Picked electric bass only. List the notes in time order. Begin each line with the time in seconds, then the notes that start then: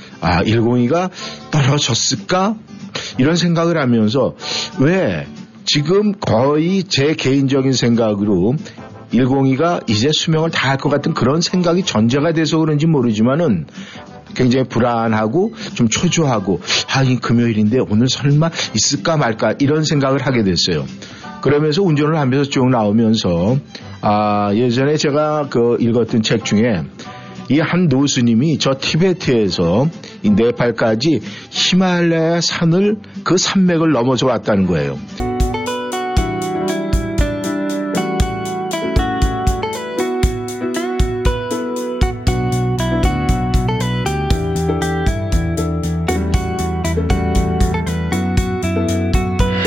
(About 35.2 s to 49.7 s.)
42.26 B1
42.52 B1
42.77 B1
43.03 D2
43.29 B1
43.54 B1
43.79 B1
44.05 D2
44.30 E2
44.55 E2
44.81 E2
45.07 G2
45.32 E2
45.58 E2
45.83 E2
46.08 E2
46.59 E2
46.84 E2
47.10 E2
47.36 E2
47.60 E2
47.86 E2
48.12 F#2
48.63 F#2
48.88 F#2
49.13 F#2
49.39 F#2